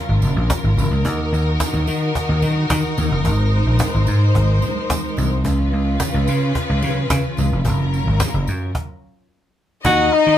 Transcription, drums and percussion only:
0.22 tambourine, muted conga, low conga
0.50 cajon bass, cajon slap, tambourine, high conga
0.77 tambourine, high conga
1.05 cajon bass, tambourine, muted conga
1.34 tambourine
1.60 cajon bass, cajon slap, tambourine, high conga
1.87 tambourine
2.15 cajon bass, tambourine
2.42 tambourine, muted conga, low conga
2.70 cajon bass, cajon slap, tambourine, high conga
2.98 tambourine, high conga
3.25 cajon bass, tambourine, muted conga
3.79 cajon bass, cajon slap, tambourine, high conga
4.07 tambourine
4.35 cajon bass
4.62 tambourine, muted conga, low conga
4.90 cajon bass, cajon slap, tambourine, high conga
5.17 tambourine, high conga
5.44 cajon bass, tambourine, muted conga
6.00 cajon bass, cajon slap, tambourine, high conga
6.28 tambourine
6.55 cajon bass
6.82 tambourine, muted conga, low conga
7.10 cajon bass, cajon slap, tambourine, high conga
7.37 tambourine, high conga
7.65 cajon bass, tambourine, muted conga
7.94 tambourine
8.20 cajon bass, cajon slap, tambourine, high conga
8.47 tambourine
8.75 cajon bass, cajon slap
9.85 cajon bass, tambourine, muted conga

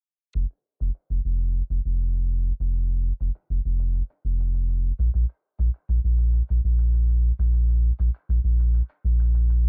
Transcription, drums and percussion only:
0.35 shaker
0.50 shaker
0.80 shaker
0.95 shaker
1.10 shaker
1.40 shaker
1.55 shaker
1.70 shaker
2.00 shaker
2.14 shaker
2.30 shaker
2.60 shaker
2.75 shaker
2.90 shaker
3.20 shaker
3.35 shaker
3.50 shaker
3.80 shaker
3.95 shaker
4.10 shaker
4.40 shaker
4.55 shaker
4.69 shaker
4.99 shaker
5.13 shaker
5.29 shaker
5.59 shaker
5.74 shaker
5.89 shaker
6.18 shaker
6.33 shaker
6.49 shaker
6.79 shaker
6.94 shaker
7.09 shaker
7.39 shaker
7.54 shaker
7.69 shaker
7.99 shaker
8.14 shaker
8.29 shaker
8.59 shaker
8.74 shaker
8.89 shaker
9.19 shaker
9.35 shaker
9.50 shaker

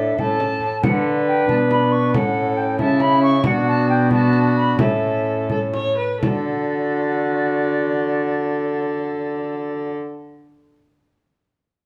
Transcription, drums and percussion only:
0.19 frame drum
0.40 frame drum
0.83 frame drum
1.49 frame drum
1.71 frame drum
2.14 frame drum
2.79 frame drum
3.00 frame drum
3.44 frame drum
4.11 frame drum
4.33 frame drum
4.79 frame drum
5.50 frame drum
5.74 frame drum
6.23 frame drum

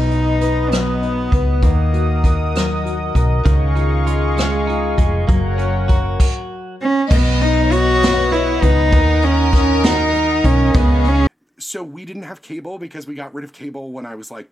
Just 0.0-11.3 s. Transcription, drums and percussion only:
0.11 closed hi-hat
0.41 closed hi-hat
0.72 cross-stick, closed hi-hat
1.02 closed hi-hat
1.32 kick, closed hi-hat
1.62 kick, closed hi-hat
1.94 closed hi-hat
2.24 kick, closed hi-hat
2.55 cross-stick, closed hi-hat
2.86 closed hi-hat
3.15 kick, closed hi-hat
3.45 kick, closed hi-hat
3.76 closed hi-hat
4.07 closed hi-hat
4.37 cross-stick, closed hi-hat
4.69 closed hi-hat
4.98 kick, closed hi-hat
5.28 kick, closed hi-hat
5.59 closed hi-hat
5.89 kick, closed hi-hat
6.20 kick, crash
7.11 kick, crash
7.41 closed hi-hat
7.72 closed hi-hat
8.03 snare, closed hi-hat
8.33 closed hi-hat
8.62 kick, closed hi-hat
8.92 kick, closed hi-hat
9.22 closed hi-hat
9.52 kick, snare, closed hi-hat
9.83 snare, closed hi-hat
10.14 closed hi-hat
10.44 kick, closed hi-hat
10.74 kick, closed hi-hat
11.05 closed hi-hat

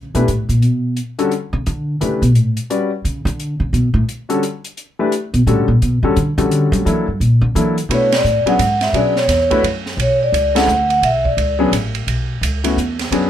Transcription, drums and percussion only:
0.15 closed hi-hat
0.28 closed hi-hat
0.49 closed hi-hat
0.62 closed hi-hat
0.97 closed hi-hat
1.19 closed hi-hat
1.31 closed hi-hat
1.66 closed hi-hat
2.01 closed hi-hat
2.23 closed hi-hat
2.35 closed hi-hat
2.57 closed hi-hat
2.70 closed hi-hat
3.05 closed hi-hat
3.27 closed hi-hat
3.40 closed hi-hat
3.74 closed hi-hat
4.09 closed hi-hat
4.30 closed hi-hat
4.43 closed hi-hat
4.64 closed hi-hat
4.77 closed hi-hat
5.12 closed hi-hat
5.34 closed hi-hat
5.47 closed hi-hat
5.82 closed hi-hat
6.16 closed hi-hat
6.38 closed hi-hat
6.51 closed hi-hat
6.73 closed hi-hat
6.87 closed hi-hat
7.21 closed hi-hat
7.56 closed hi-hat
7.78 closed hi-hat
7.91 ride
8.12 snare, ride
8.25 hi-hat pedal
8.47 ride
8.59 hi-hat pedal, ride
8.81 snare, ride
8.94 ride
9.16 snare
9.29 snare, hi-hat pedal, ride
9.51 kick, ride
9.64 ride
9.86 snare
9.99 ride
10.34 hi-hat pedal, ride
10.56 snare, ride
10.69 hi-hat pedal
10.90 ride
11.03 ride
11.25 kick
11.38 ride
11.73 hi-hat pedal, ride
11.95 ride
12.08 ride
12.43 hi-hat pedal, ride
12.64 ride
12.78 hi-hat pedal
12.99 snare, ride
13.12 ride

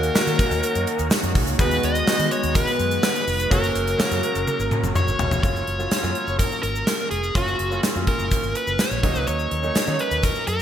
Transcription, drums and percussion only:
0.03 closed hi-hat, shaker
0.15 snare, tambourine, shaker
0.27 closed hi-hat, shaker
0.39 kick, closed hi-hat, shaker
0.51 closed hi-hat, shaker
0.63 closed hi-hat, shaker
0.75 closed hi-hat, shaker
0.87 closed hi-hat, shaker
0.99 closed hi-hat, shaker
1.10 snare, tambourine, shaker
1.23 closed hi-hat, shaker
1.35 kick, open hi-hat, shaker
1.47 closed hi-hat, shaker
1.59 kick, closed hi-hat, shaker
1.71 closed hi-hat, shaker
1.83 closed hi-hat, shaker
1.95 closed hi-hat, shaker
2.07 snare, tambourine, shaker
2.19 closed hi-hat, shaker
2.31 closed hi-hat, shaker
2.43 closed hi-hat, shaker
2.55 kick, closed hi-hat, shaker
2.67 closed hi-hat, shaker
2.79 closed hi-hat, shaker
2.91 closed hi-hat, shaker
3.03 snare, tambourine, shaker
3.15 closed hi-hat, shaker
3.27 open hi-hat, shaker
3.40 closed hi-hat, shaker
3.51 kick, closed hi-hat, shaker
3.63 closed hi-hat, shaker
3.75 closed hi-hat, shaker
3.87 closed hi-hat, shaker
3.99 snare, tambourine, shaker
4.11 closed hi-hat, shaker
4.23 closed hi-hat, shaker
4.35 closed hi-hat, shaker
4.47 high tom, shaker
4.60 shaker
4.71 mid tom, shaker
4.84 mid tom, shaker
4.96 mid tom, shaker
5.08 shaker
5.19 floor tom, shaker
5.31 floor tom, shaker
5.43 kick, closed hi-hat, shaker
5.56 shaker
5.67 closed hi-hat
5.80 shaker
5.91 snare, closed hi-hat, shaker
6.04 shaker
6.15 closed hi-hat
6.27 shaker
6.39 kick, closed hi-hat, shaker
6.52 shaker
6.63 closed hi-hat, shaker
6.75 shaker
6.87 snare, closed hi-hat, shaker
7.00 shaker
7.11 closed hi-hat
7.23 shaker
7.35 kick, closed hi-hat, shaker
7.47 shaker
7.59 closed hi-hat
7.72 shaker
7.83 snare, closed hi-hat, shaker
7.95 shaker
8.07 kick, closed hi-hat
8.19 shaker
8.31 kick, closed hi-hat, shaker
8.43 shaker
8.55 closed hi-hat, shaker
8.67 shaker
8.79 snare, closed hi-hat, shaker
8.91 shaker
9.03 kick, closed hi-hat
9.15 shaker
9.27 closed hi-hat, shaker
9.39 shaker
9.51 closed hi-hat
9.63 shaker
9.75 snare, closed hi-hat, shaker
9.87 shaker
9.99 closed hi-hat
10.11 closed hi-hat, shaker
10.23 kick, closed hi-hat, shaker
10.35 shaker
10.47 closed hi-hat, shaker

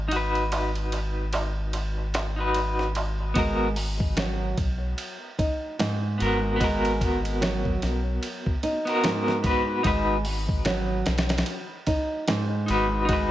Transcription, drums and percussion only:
0.11 ride, darbuka tek
0.35 ride
0.52 ride, darbuka tek
0.75 ride, darbuka tek
0.92 ride, darbuka tek
1.33 snare, ride, darbuka tek
1.57 darbuka tek
1.73 ride, darbuka tek
1.97 darbuka tek
2.14 snare, ride, darbuka tek
2.38 darbuka tek
2.54 ride, darbuka tek
2.79 snare, darbuka tek
2.95 ride, darbuka tek
3.20 darbuka tek
3.35 kick, ride
3.76 open hi-hat
4.00 kick
4.17 snare, ride
4.58 kick, ride
4.98 ride
5.39 kick, ride
5.79 snare, ride
6.20 ride
6.60 kick, ride
6.85 ride
7.01 kick, ride
7.25 ride
7.42 snare, ride
7.65 kick
7.82 snare, ride
8.23 ride
8.46 kick
8.63 ride
8.87 ride
9.04 snare, ride
9.28 snare
9.44 kick, ride
9.84 kick, ride
10.25 open hi-hat
10.49 kick
10.65 snare, ride
11.06 snare, ride
11.18 snare, ride
11.29 snare, ride
11.38 snare, ride
11.46 ride
11.87 kick, ride
12.28 snare, ride
12.68 ride
13.09 kick, ride

